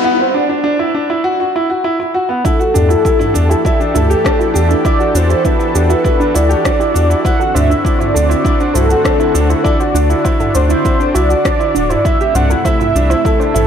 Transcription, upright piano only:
0.05 0.16 B3 loud
0.19 0.31 C4 medium
0.34 0.46 D4 medium
0.49 0.61 D4 medium
0.64 0.76 D4 medium
0.79 0.91 E4 medium
0.95 1.06 D4 medium
1.10 1.22 E4 medium
1.24 1.36 F#4 medium
1.40 1.52 F#4 medium
1.56 1.67 E4 medium
1.70 1.82 F#4 medium
1.84 1.96 E4 medium
2.00 2.11 E4 medium
2.14 2.26 F#4 medium
2.29 2.41 B3 medium
2.45 2.56 E4 medium
2.59 2.71 F#4 medium
2.74 2.86 D4 medium
2.89 3.01 E4 medium
3.05 3.17 E4 medium
3.19 3.31 E4 medium
3.34 3.46 D4 medium
3.49 3.61 E4 medium
3.65 3.77 E4 medium
3.80 3.92 D4 medium
3.95 4.07 E4 medium
4.10 4.22 G4 medium
4.24 4.36 D4 medium
4.39 4.51 E4 medium
4.54 4.66 D4 medium
4.69 4.81 E4 medium
4.85 4.97 E4 medium
4.99 5.11 F#4 medium
5.15 5.27 D4 medium
5.30 5.42 E4 medium
5.45 5.57 E4 medium
5.59 5.71 E4 medium
5.75 5.87 D4 medium
5.90 6.02 E4 medium
6.04 6.16 E4 medium
6.20 6.32 D4 medium
6.34 6.46 E4 medium
6.50 6.61 G4 medium
6.65 6.77 D4 medium
6.80 6.92 E4 medium
6.94 7.06 D4 medium
7.10 7.22 E4 medium
7.25 7.37 E4 loud
7.40 7.52 F#4 medium
7.55 7.67 D4 medium
7.70 7.82 E4 medium
7.85 7.97 E4 medium
8.00 8.12 E4 medium
8.15 8.27 D4 medium
8.30 8.41 E4 medium
8.45 8.57 E4 medium
8.60 8.72 D4 medium
8.76 8.87 E4 medium
8.91 9.02 F#4 medium
9.05 9.17 D4 medium
9.20 9.32 E4 medium
9.35 9.47 D4 medium
9.49 9.61 E4 medium
9.64 9.76 E4 loud
9.80 9.92 F#4 medium
9.94 10.06 D4 medium
10.10 10.22 E4 medium
10.25 10.36 E4 medium
10.40 10.52 E4 medium
10.55 10.67 D4 medium
10.71 10.82 E4 medium
10.85 10.97 E4 medium
11.00 11.12 D4 medium
11.15 11.27 E4 medium
11.30 11.42 F#4 medium
11.45 11.57 D4 medium
11.59 11.71 E4 medium
11.75 11.87 D4 medium
11.90 12.02 E4 medium
12.05 12.17 E4 medium
12.21 12.32 G4 medium
12.36 12.47 D4 medium
12.51 12.62 E4 medium
12.65 12.77 E4 medium
12.80 12.91 E4 medium
12.96 13.07 D4 medium
13.10 13.22 E4 medium
13.25 13.37 E4 medium
13.40 13.52 D4 medium
13.54 13.66 E4 medium

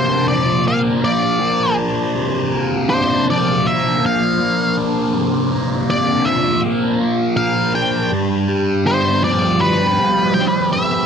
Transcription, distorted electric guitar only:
0.00 1.03 C3 medium
0.00 0.66 A#3 medium
0.00 1.78 D4 medium
0.30 1.03 F3 medium
0.66 1.40 A#3 medium
1.03 3.27 F3 medium
1.40 2.52 A#3 medium
1.78 2.89 D4 medium
2.15 4.02 C3 medium
2.52 3.63 A#3 medium
2.90 4.77 D4 medium
3.28 4.01 F3 medium
3.64 4.38 A#3 medium
4.02 6.26 F3 medium
4.39 5.50 A#3 medium
4.77 5.89 D4 medium
5.14 7.00 C3 medium
5.51 6.61 A#3 medium
5.89 7.74 D4 medium
6.26 6.99 F3 medium
6.63 7.36 A#3 medium
7.00 8.12 F3 medium
7.37 8.12 A#3 medium
7.74 8.85 D4 medium
8.11 9.98 G2 medium
8.48 9.59 G3 medium
8.85 10.72 B3 medium
9.22 9.96 F3 medium
9.60 10.34 G3 medium
9.98 11.05 F3 medium
10.35 11.05 G3 medium
10.74 11.05 B3 medium

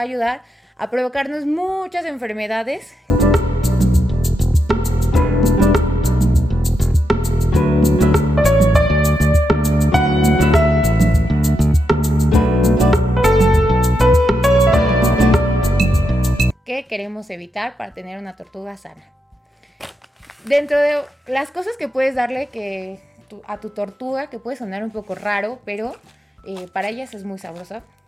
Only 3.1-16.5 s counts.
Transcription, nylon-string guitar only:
3.18 3.30 G3 medium
3.18 3.31 D4 medium
3.18 3.32 E4 medium
3.18 3.32 D5 medium
5.12 5.55 G3 medium
5.12 5.56 D4 medium
5.12 5.57 E4 medium
5.12 5.57 B4 medium
5.57 5.70 G3 medium
5.57 5.71 D4 medium
5.57 5.71 E4 medium
5.61 5.72 D5 medium
7.52 7.95 F#3 medium
7.52 7.96 D4 medium
7.52 7.97 E4 medium
7.52 7.97 B4 medium
7.98 8.10 F#3 medium
7.98 8.11 D4 medium
7.98 8.12 E4 medium
7.98 8.12 E5 medium
9.92 10.35 F#3 medium
9.92 10.36 D4 medium
9.92 10.36 E4 medium
9.92 10.37 B4 medium
10.38 10.50 F#3 medium
10.38 10.51 D4 medium
10.38 10.52 E4 medium
10.38 10.52 E5 medium
12.31 12.75 A3 medium
12.31 12.76 D4 medium
12.31 12.76 F#4 medium
12.31 12.77 B4 medium
12.77 12.90 A3 medium
12.77 12.90 D4 medium
12.77 12.91 F#4 medium
12.77 12.92 D5 medium
14.72 15.15 A3 medium
14.72 15.16 D4 medium
14.72 15.16 F#4 medium
14.72 15.17 B4 medium
15.18 15.30 A3 medium
15.18 15.31 D4 medium
15.18 15.31 F#4 medium
15.22 15.32 D5 medium

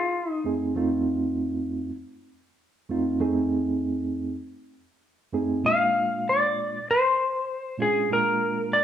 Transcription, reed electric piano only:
0.44 0.73 F2 medium
0.44 0.73 A3 medium
0.44 0.74 C4 medium
0.44 0.74 D#4 medium
0.44 0.74 G#4 medium
0.75 1.90 F2 medium
0.75 1.90 A3 medium
0.75 1.90 C4 medium
0.75 1.91 D#4 medium
0.75 1.91 F4 loud
2.90 3.18 F2 medium
2.90 3.18 A3 medium
2.90 3.19 C4 medium
2.90 3.19 D#4 medium
2.90 3.19 F4 loud
3.20 4.34 F2 medium
3.20 4.35 A3 medium
3.20 4.35 C4 medium
3.20 4.35 D#4 medium
3.20 4.35 G#4 loud
5.33 5.62 F2 medium
5.33 5.63 A3 medium
5.33 5.63 C4 medium
5.33 5.63 D#4 medium
5.33 5.63 G#4 loud
5.63 6.79 A#2 medium
5.63 6.79 G#3 medium
5.63 6.79 A#3 medium
5.63 6.79 D4 medium
5.63 6.79 F4 medium
7.77 8.07 A#2 medium
7.77 8.08 G#3 medium
7.77 8.08 C#4 medium
7.77 8.08 D4 medium
7.77 8.08 F4 medium
8.10 8.84 A#2 medium
8.10 8.84 G#3 medium
8.10 8.84 A#3 medium
8.10 8.84 D4 medium
8.10 8.84 F4 medium

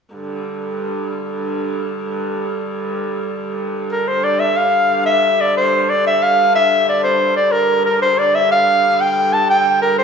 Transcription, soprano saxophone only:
3.92 4.09 A#4 medium
4.08 4.25 C5 medium
4.24 4.41 D5 medium
4.40 4.58 E5 medium
4.57 5.05 F5 medium
5.06 5.42 E5 medium
5.41 5.56 D5 medium
5.57 5.91 C5 medium
5.90 6.06 D5 medium
6.07 6.24 E5 medium
6.23 6.55 F5 medium
6.55 6.85 E5 medium
6.89 7.03 D5 medium
7.04 7.34 C5 medium
7.37 7.53 D5 medium
7.52 7.85 A#4 medium
7.86 8.01 A#4 medium
8.02 8.20 C5 medium
8.19 8.36 D5 medium
8.35 8.51 E5 medium
8.52 9.02 F5 medium
9.01 9.35 G5 medium
9.33 9.49 A5 medium
9.50 9.80 G5 medium
9.82 9.97 A#4 medium
9.99 10.03 C5 medium

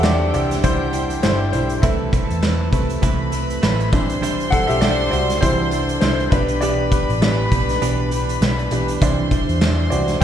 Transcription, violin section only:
0.00 1.79 G4 medium
0.00 1.79 G5 medium
1.82 3.00 A4 medium
1.82 3.00 A5 medium
3.01 3.90 B4 medium
3.01 3.90 B5 medium
3.92 6.27 C5 medium
3.92 6.28 C6 loud
6.31 8.97 B4 medium
6.31 8.97 B5 medium
9.01 10.23 C5 medium
9.01 10.23 C6 medium

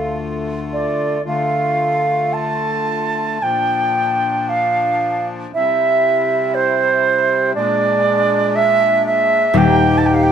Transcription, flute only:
0.00 0.16 F5 medium
0.73 1.22 D5 medium
1.27 2.35 F5 medium
2.33 3.44 A5 medium
3.43 4.51 G5 loud
4.49 5.27 F5 medium
5.54 6.56 E5 medium
6.54 7.54 C5 medium
7.55 8.57 D5 loud
8.56 9.05 E5 loud
9.06 9.59 E5 loud
9.58 9.99 G5 loud
9.98 10.08 A5 medium
10.06 10.16 G5 medium
10.14 10.25 F5 medium
10.23 10.31 G5 medium

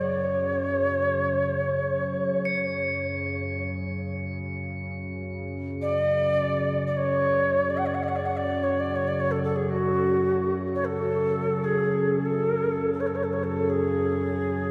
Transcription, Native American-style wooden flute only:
0.00 3.05 C#5 medium
5.81 6.83 D5 medium
6.87 6.98 D5 medium
6.97 7.71 C#5 medium
7.69 7.78 D5 medium
7.77 7.87 F#5 medium
7.85 7.95 D5 medium
7.94 8.04 F#5 medium
8.03 8.09 D5 medium
8.08 8.17 F#5 medium
8.15 8.27 D5 medium
8.25 8.38 F#5 medium
8.36 8.64 D5 medium
8.63 8.81 C#5 medium
8.79 8.96 D5 medium
8.95 9.09 C#5 medium
9.07 9.21 D5 medium
9.20 9.32 C#5 medium
9.31 9.39 A4 medium
9.43 9.57 A4 medium
9.55 9.71 G#4 medium
9.69 10.54 F#4 medium
10.74 10.86 C#5 medium
10.84 11.65 A4 medium
11.63 12.27 G#4 medium
12.25 12.92 A4 medium
12.93 13.01 A4 medium
13.00 13.08 C#5 medium
13.06 13.16 A4 medium
13.15 13.25 C#5 medium
13.23 13.34 A4 medium
13.33 13.45 C#5 medium
13.43 13.70 A4 medium
13.69 14.71 G#4 medium

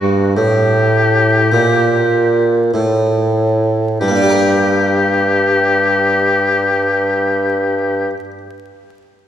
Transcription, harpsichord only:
0.00 0.33 G2 soft
0.00 0.31 A#3 soft
0.00 0.32 D4 soft
0.37 1.48 A2 soft
1.52 2.70 A#2 soft
2.74 3.97 A2 medium
4.01 8.10 G3 soft
4.08 8.17 A#3 medium
4.15 8.24 D4 soft
4.22 8.31 G4 soft
4.29 8.38 A#4 soft

